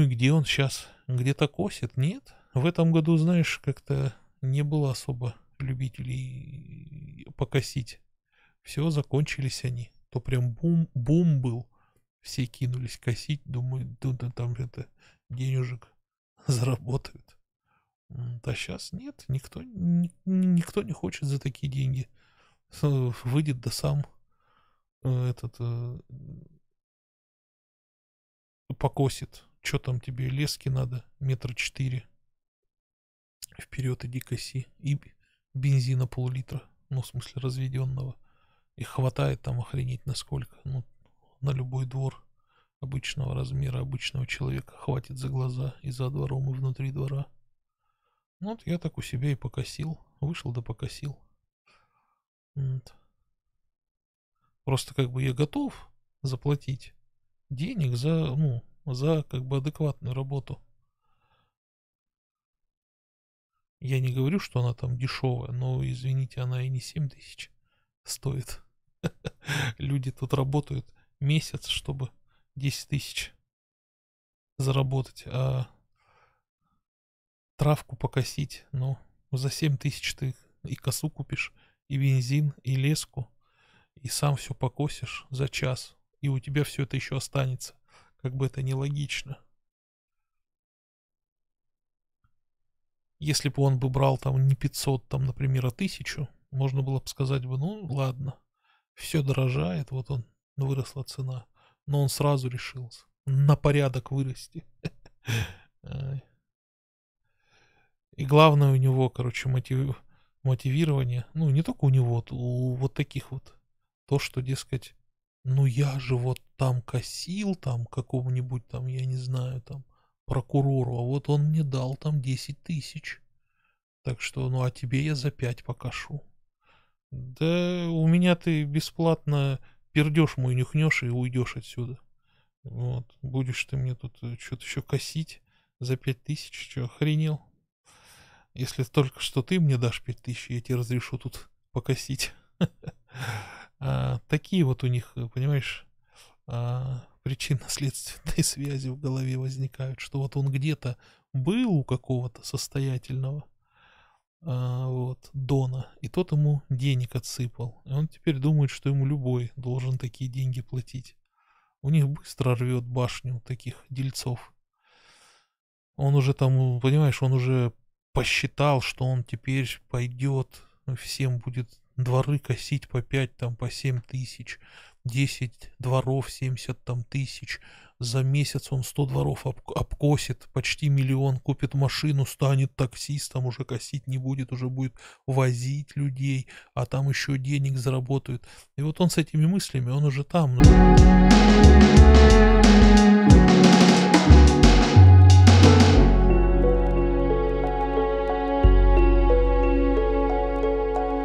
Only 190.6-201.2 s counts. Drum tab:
HH |x---x---x---x---x---x---x---x---|x---xxxxx-x---x-x-------x-x-x-x-|--------------------------------|--------------------------------|
SD |--------o-o---o---o-----o-o-----|--o-oooo--o-o---o-o-------o-o-o-|--------------------------------|--------------------------------|
BD |o---o-----------o---------------|o-------------------------------|--------------------------------|--------------------------------|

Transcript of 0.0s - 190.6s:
и где он сейчас? Где-то косит? Нет? В этом году, знаешь, как-то не было особо любителей покосить. Все, закончились они. То прям бум, бум был. Все кинулись косить, думаю, да, да там это денежек заработают. А сейчас нет, никто, ни, никто не хочет за такие деньги. Выйдет да сам э, этот э, покосит. Что там тебе, лески надо? Метр четыре. Вперед иди коси. И бензина пол-литра, ну, в смысле, разведенного. И хватает там охренеть насколько, ну, на любой двор обычного размера, обычного человека хватит за глаза и за двором, и внутри двора. Вот я так у себя и покосил, вышел да покосил. Вот. Просто как бы я готов заплатить денег за, ну, за как бы адекватную работу. Я не говорю, что она там дешевая, но, извините, она и не 7 тысяч стоит. Люди тут работают месяц, чтобы 10 тысяч заработать, а травку покосить, ну, за 7 тысяч ты и косу купишь, и бензин, и леску, и сам все покосишь за час, и у тебя все это еще останется. Как бы это нелогично. Если бы он бы брал там не 500, там, например, а 1000, можно было бы сказать бы, ну, ладно, все дорожает, вот он, выросла цена. Но он сразу решился на порядок вырасти. И главное у него, короче, мотив... мотивирование, ну, не только у него, у вот таких вот, то, что, дескать, ну я же вот там косил, там какому-нибудь там, я не знаю, там, прокурору, а вот он мне дал там 10 тысяч. Так что, ну а тебе я за 5 покашу. Да у меня ты бесплатно пердеж мой нюхнешь и уйдешь отсюда. Вот, будешь ты мне тут э, что-то еще косить за 5 тысяч, что, охренел? Если только что ты мне дашь 5 тысяч, я тебе разрешу тут покосить. А, такие вот у них, понимаешь, а, причинно-следственные связи в голове возникают, что вот он где-то был у какого-то состоятельного а, вот, Дона, и тот ему денег отсыпал. И он теперь думает, что ему любой должен такие деньги платить. У них быстро рвет башню таких дельцов. Он уже там, понимаешь, он уже посчитал, что он теперь пойдет, всем будет дворы косить по 5, там, по 7 тысяч, 10 дворов, 70 там тысяч, за месяц он 100 дворов об, обкосит, почти миллион, купит машину, станет таксистом, уже косить не будет, уже будет возить людей, а там еще денег заработают. И вот он с этими мыслями, он уже там, он